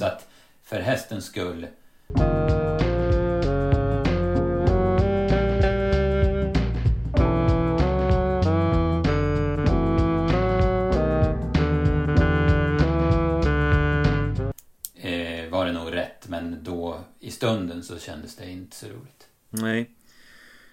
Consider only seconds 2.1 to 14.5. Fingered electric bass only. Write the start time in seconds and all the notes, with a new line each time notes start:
2.17 F#1
2.80 A#1
3.42 F#1
3.72 G#1
4.04 F1
4.67 F#1
5.30 A#1
5.92 C#2
6.54 A#1
7.17 B1
7.79 C#2
8.41 F#2
8.72 E2
9.04 F1
9.67 F#1
10.29 A1
10.92 B1
11.54 D#2
12.17 E2
12.79 D2
13.42 C#2
13.72 D2
14.05 G#1